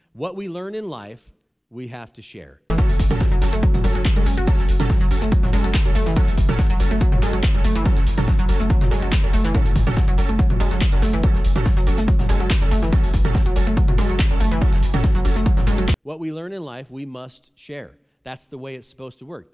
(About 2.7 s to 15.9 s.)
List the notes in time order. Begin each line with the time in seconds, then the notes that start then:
2.78 F#3 C#4 A4, kick, closed hi-hat, tambourine, shaker
2.89 F#1, open hi-hat, tambourine
2.99 F#1, kick, open hi-hat, tambourine, shaker
3.11 F#1 F#3 C#4 A4, closed hi-hat, mid tom, tambourine
3.20 F#3, kick, snare, closed hi-hat, tambourine, shaker
3.32 F#1 F#3, closed hi-hat, tambourine
3.41 F#1 F#3 C#4 A4, snare, open hi-hat, tambourine, shaker
3.53 F#1 A3, closed hi-hat, tambourine
3.63 F#3, kick, closed hi-hat, tambourine, shaker
3.74 F#1 F#3, closed hi-hat, mid tom, tambourine
3.84 F#1 F#3 C#4 A4, open hi-hat, tambourine, shaker
3.95 F#1 F#3, closed hi-hat, tambourine
4.05 kick, snare, clap, closed hi-hat, tambourine, shaker
4.16 F#1 F#3 G#3 C#4 A4, closed hi-hat, tambourine
4.25 F#1 C#4, open hi-hat, tambourine, shaker
4.37 F#1 F#4, closed hi-hat, tambourine
4.47 F#3 C#4 A4, kick, closed hi-hat, tambourine, shaker
4.58 F#1, snare, closed hi-hat
4.68 F#1, open hi-hat, tambourine, shaker
4.80 F#1 F#3 C#4 A4, snare, closed hi-hat, mid tom, tambourine
4.89 F#3, kick, snare, closed hi-hat, tambourine, shaker
5.01 F#1 F#3, closed hi-hat, tambourine
5.11 F#1 F#3 C#4 A4, open hi-hat, tambourine, shaker
5.22 F#1 A3, closed hi-hat, tambourine
5.31 F#3, kick, closed hi-hat, tambourine, shaker
5.43 F#1 F#3, snare, closed hi-hat, mid tom
5.53 F#1 F#3 G#3 C#4 A4, open hi-hat, tambourine, shaker
5.64 F#1 F#3, closed hi-hat, tambourine
5.74 kick, snare, clap, closed hi-hat, tambourine, shaker
5.85 F#1 F#3 C#4 A4, closed hi-hat, tambourine
5.95 F#1 A3, open hi-hat, tambourine, shaker
6.06 F#1 E3, snare, closed hi-hat, tambourine
6.16 F#3 C#4 A4, kick, closed hi-hat, tambourine, shaker
6.28 F#1, open hi-hat
6.38 F#1, kick, open hi-hat, tambourine, shaker
6.49 F#1 F#3 C#4 A4, closed hi-hat, mid tom, tambourine
6.58 F#3, kick, snare, closed hi-hat, tambourine, shaker
6.70 F#1 F#3, closed hi-hat, tambourine
6.80 F#1 F#3 C#4 A4, open hi-hat, tambourine, shaker
6.91 F#1 A3, closed hi-hat, tambourine
7.01 F#3, kick, closed hi-hat, tambourine, shaker
7.12 F#1 F#3, closed hi-hat, mid tom
7.22 F#1 F#3 G#3 C#4 A4, open hi-hat, tambourine, shaker
7.33 F#1 F#3, closed hi-hat, tambourine
7.43 kick, snare, clap, closed hi-hat, tambourine, shaker
7.54 F#1 F#3 C#4 A4, closed hi-hat, tambourine
7.64 F#1 A3, open hi-hat, tambourine, shaker
7.75 F#1 E3, closed hi-hat, tambourine
7.85 F#3 C#4 A4, kick, closed hi-hat, tambourine, shaker
7.96 F#1, snare, closed hi-hat
8.06 F#1, open hi-hat, tambourine, shaker
8.17 F#1 F#3 C#4 A4, snare, closed hi-hat, mid tom, tambourine
8.28 F#3, kick, snare, closed hi-hat, tambourine, shaker
8.39 F#1 F#3, closed hi-hat, tambourine
8.49 F#1 F#3 C#4 A4, open hi-hat, tambourine, shaker
8.60 F#1 A3, closed hi-hat, tambourine
8.70 F#3, kick, closed hi-hat, tambourine, shaker
8.81 F#1 F#3, snare, closed hi-hat, mid tom
8.91 F#1 F#3 G#3 C#4 A4, open hi-hat, tambourine, shaker
9.02 F#1 F#3, closed hi-hat, tambourine
9.12 kick, snare, clap, closed hi-hat, tambourine, shaker
9.23 F#1 F#3 C#4 A4, closed hi-hat, tambourine
9.33 F#1 A3, open hi-hat, tambourine, shaker
9.44 F#1 E3, snare, closed hi-hat, tambourine
9.55 F#3 C#4 A4, kick, closed hi-hat, mid tom, tambourine, shaker
9.66 F#1, open hi-hat, tambourine
9.76 F#1, kick, mid tom, open hi-hat, tambourine, shaker
9.87 F#1 F#3 C#4 A4, closed hi-hat, mid tom, tambourine
9.97 F#3, kick, snare, closed hi-hat, tambourine, shaker
10.08 F#1 F#3, closed hi-hat, tambourine
10.18 F#1 F#3 C#4 A4, open hi-hat, tambourine, shaker
10.29 F#1 A3, closed hi-hat, tambourine
10.39 F#3, kick, closed hi-hat, tambourine, shaker
10.50 F#1 F#3, closed hi-hat, mid tom, tambourine
10.60 F#1 F#3 G#3 C#4 A4, open hi-hat, tambourine, shaker
10.71 F#1 F#3, snare, closed hi-hat, tambourine
10.81 kick, snare, clap, closed hi-hat, tambourine, shaker
10.92 F#1 F#3 C#4 A4, closed hi-hat, tambourine
11.02 F#1 A3, snare, open hi-hat, tambourine, shaker
11.13 F#1 E3, closed hi-hat, tambourine
11.23 F#3 C#4 A4, kick, closed hi-hat, tambourine, shaker
11.35 F#1, snare, closed hi-hat
11.45 F#1, open hi-hat, tambourine, shaker
11.56 F#1 F#3 C#4 A4, snare, closed hi-hat, mid tom, tambourine
11.65 F#3, kick, snare, closed hi-hat, tambourine, shaker
11.77 F#1 F#3, closed hi-hat, tambourine
11.87 F#1 F#3 C#4 A4, open hi-hat, tambourine, shaker
11.98 F#1 A3, closed hi-hat, tambourine
12.08 F#3, kick, closed hi-hat, tambourine, shaker
12.19 F#1 F#3, snare, closed hi-hat, mid tom
12.29 F#1 F#3 G#3 C#4 A4, open hi-hat, tambourine, shaker
12.40 F#1 F#3, closed hi-hat, tambourine
12.50 kick, snare, clap, closed hi-hat, tambourine, shaker
12.61 F#1 F#3 C#4 A4, closed hi-hat, tambourine
12.71 F#1 A3, open hi-hat, tambourine, shaker
12.82 F#1 E3, snare, closed hi-hat, tambourine
12.92 F#3 C#4 A4, kick, closed hi-hat, tambourine, shaker
13.04 F#1, open hi-hat
13.14 F#1, kick, open hi-hat, tambourine, shaker
13.25 F#1 F#3 C#4 A4, closed hi-hat, mid tom, tambourine
13.35 F#3, kick, snare, closed hi-hat, tambourine, shaker
13.46 F#1 F#3, closed hi-hat, tambourine
13.56 F#1 F#3 C#4 A4, open hi-hat, tambourine, shaker
13.67 F#1 A3, closed hi-hat, tambourine
13.77 F#3, kick, closed hi-hat, tambourine, shaker
13.88 F#1 F#3, closed hi-hat, mid tom
13.98 F#1 F#3 G#3 C#4 A4, open hi-hat, tambourine, shaker
14.09 F#1 F#3, closed hi-hat, tambourine
14.19 kick, snare, clap, closed hi-hat, tambourine, shaker
14.30 F#1 F#3 C#4 A4, closed hi-hat, tambourine
14.40 F#1 A3, open hi-hat, tambourine, shaker
14.51 F#1 E3, closed hi-hat, tambourine
14.61 F#3 C#4 A4, kick, closed hi-hat, tambourine, shaker
14.73 F#1, snare, closed hi-hat
14.82 F#1, open hi-hat, tambourine, shaker
14.94 F#1 F#3 C#4 A4, snare, closed hi-hat, mid tom, tambourine
15.03 F#3, kick, snare, closed hi-hat, tambourine, shaker
15.15 F#1 F#3, closed hi-hat, tambourine
15.25 F#1 F#3 C#4 A4, open hi-hat, tambourine, shaker
15.36 F#1 A3, closed hi-hat, tambourine
15.46 F#3, kick, closed hi-hat, tambourine, shaker
15.57 F#1 F#3, snare, closed hi-hat, mid tom
15.67 F#1 F#3 G#3 C#4 A4, open hi-hat, tambourine, shaker
15.78 F#1 F#3, closed hi-hat, tambourine
15.88 kick, snare, clap, closed hi-hat, tambourine, shaker